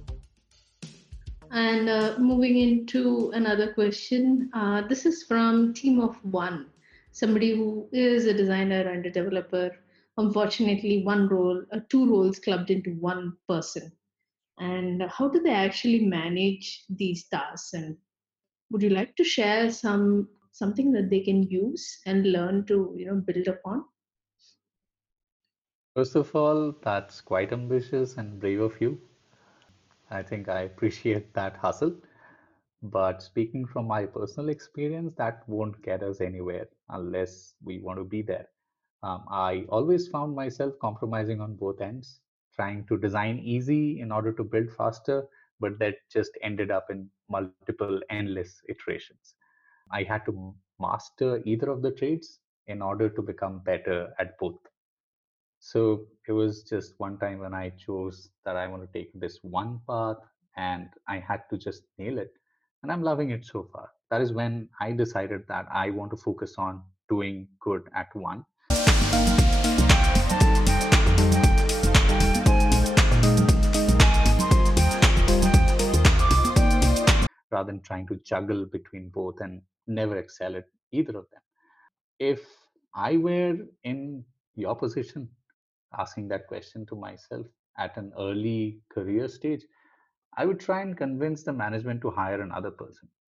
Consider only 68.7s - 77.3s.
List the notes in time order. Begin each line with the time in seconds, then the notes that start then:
Already playing: A#3 D#4 A#4 C5 D5 F5 G5 A#5, downlifter
68.76 closed hi-hat, shaker
68.87 kick, snare, clap, closed hi-hat, ride, shaker
69.01 G1, snare, shaker
69.13 A#3 D#4 F5, open hi-hat, ride
69.27 closed hi-hat, low conga, shaker
69.38 C2, kick, closed hi-hat, ride, shaker
69.53 snare, closed hi-hat, shaker
69.64 A#3 D#4 F5, open hi-hat, ride
69.78 C2, closed hi-hat, low conga, shaker
69.90 G5, kick, snare, clap, closed hi-hat, ride, shaker
70.03 closed hi-hat, ride, shaker
70.15 F1, open hi-hat, ride, high conga
70.23 A4 F5
70.30 A5, closed hi-hat, low conga, shaker
70.40 G3 D#4 A4, kick, closed hi-hat, ride, shaker
70.55 snare, closed hi-hat, shaker
70.66 F1 G5, open hi-hat, ride
70.80 snare, closed hi-hat, shaker
70.92 kick, snare, clap, closed hi-hat, ride, shaker
71.06 F2, ride, shaker
71.18 G3 D#4 A4, open hi-hat, ride
71.32 G5, snare, closed hi-hat, low conga, shaker
71.43 F1, kick, closed hi-hat, ride, shaker
71.57 snare, closed hi-hat, shaker
71.69 open hi-hat, ride
71.83 F1, closed hi-hat, shaker
71.95 kick, snare, clap, closed hi-hat, ride, shaker
72.09 G3 D#4 A4 G5, snare, closed hi-hat, shaker
72.20 D#1, snare, open hi-hat, ride
72.35 closed hi-hat, high conga, shaker
72.46 G#3 C4 D#4 C5 G#5, kick, closed hi-hat, ride, shaker
72.51 A#4
72.60 closed hi-hat, shaker
72.72 A#1, open hi-hat, ride
72.79 D#5
72.86 closed hi-hat, shaker
72.97 kick, snare, clap, closed hi-hat, ride, shaker
73.01 G#5
73.11 A#2, snare, shaker
73.23 G#3 D#4 D#5, open hi-hat, ride
73.37 closed hi-hat, low conga, shaker
73.49 A#1, kick, closed hi-hat, ride, shaker
73.63 snare, closed hi-hat, shaker
73.73 G#3 D#4 D#5, open hi-hat, ride
73.88 A#1, closed hi-hat, low conga, shaker
73.99 G#5, kick, snare, clap, closed hi-hat, ride, shaker
74.14 closed hi-hat, ride, shaker
74.25 G#1, open hi-hat, ride, high conga
74.39 C6, closed hi-hat, low conga, shaker
74.51 G3 F4 C5, kick, closed hi-hat, ride, shaker
74.56 C5
74.65 snare, closed hi-hat, shaker
74.77 D#2 G5, open hi-hat, ride
74.91 snare, closed hi-hat, shaker
75.02 kick, snare, clap, closed hi-hat, ride, shaker
75.17 D#1, ride, shaker
75.23 G5
75.28 G3 F4 C5, open hi-hat, ride
75.42 G5, snare, closed hi-hat, low conga, shaker
75.53 D#2, kick, closed hi-hat, ride, shaker
75.67 snare, closed hi-hat, shaker
75.79 G3 F4 A#4, open hi-hat, ride
75.94 D#2, closed hi-hat, shaker
76.05 kick, snare, clap, closed hi-hat, ride, shaker
76.19 D6, snare, closed hi-hat, shaker
76.30 C2, snare, open hi-hat, ride
76.45 closed hi-hat, high conga, shaker
76.56 A#3 D#4 D5 G5, kick, closed hi-hat, ride, shaker
76.71 closed hi-hat, shaker
76.82 C2, open hi-hat, ride
76.88 A#5
76.96 closed hi-hat, shaker
77.04 D5, kick, snare, clap, closed hi-hat, ride, shaker
77.22 G1, snare, shaker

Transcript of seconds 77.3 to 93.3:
rather than trying to juggle between both and never excel at either of them. If I were in your position, asking that question to myself at an early career stage, I would try and convince the management to hire another person,